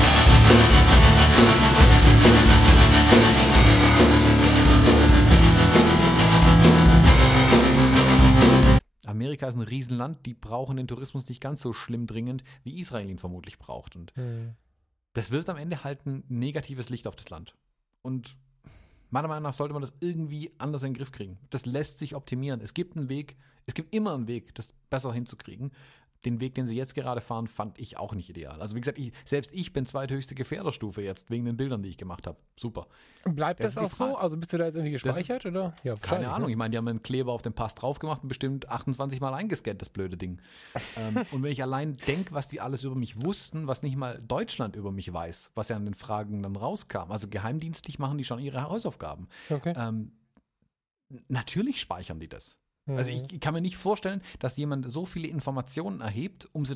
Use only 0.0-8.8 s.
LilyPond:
<<
  \new Staff \with { instrumentName = "Overdriven electric guitar" } { \clef bass \time 4/4 \key d \mixolydian \tempo 4 = 136 <d, a, d a fis'>4 <d, a, d a fis'>8 <d a fis'>8 <a, d a fis'>8 <d a fis'>8 <a, d a fis'>4 | <d, a, d a fis'>4 <d, a, d a fis'>8 <d a fis'>8 <a, d a fis'>8 <d a fis'>8 <a, d a fis'>4 | \key e \dorian <d, a, d>2 <d, a, d>2 | <e, b, e>2 <e, b, e>2 |
<c g c'>2 <c g c'>2 | }
  \new Staff \with { instrumentName = "Fingered electric bass" } { \clef bass \time 4/4 \key d \mixolydian d,,8 d,,8 d,,8 d,,8 d,8 d,8 a,,8 c,8 | d,,8 d,,8 d,,8 d,,8 d,8 d,8 a,,8 c,8 | \key e \dorian d,,4 d,,8 d,,8 d,,8 d,,8 d,8 ees,,8 | e,,4 e,,8 b,,8 a,,8 e,,8 e,,8 cis,8 |
c,4 c,8 c,8 c,8 c,8 c,8 a,,8 | }
  \new DrumStaff \with { instrumentName = "Drums" } \drummode { \time 4/4 cymc8 <hho bd>8 <hho sn>8 <hho bd>8 <hho bd>16 sn16 hho8 <hho sn>8 hho16 sn16 | <hho bd>8 <hho bd>8 <hho sn>8 <hho bd sn>8 <hho bd>8 hho8 <hho sn>8 hho16 sn16 | <cymc bd>16 hh16 hh8 <hh sn>16 hh16 hh16 hh16 hh16 hh16 <hh bd sn>8 <hh sn>16 sn16 <hh bd>16 hh16 | <hh bd>16 hh16 hh16 hh16 <hh sn>16 hh16 <hh sn>8 hh16 hh16 <hh bd>8 <hh sn>16 <hh sn>16 <hh bd>16 hh16 |
<cymc bd>16 hh16 hh8 <hh sn>16 hh16 <hh sn>16 hh16 hh16 hh16 <hh bd>8 <hh sn>16 sn16 <hh bd>16 hh16 | }
>>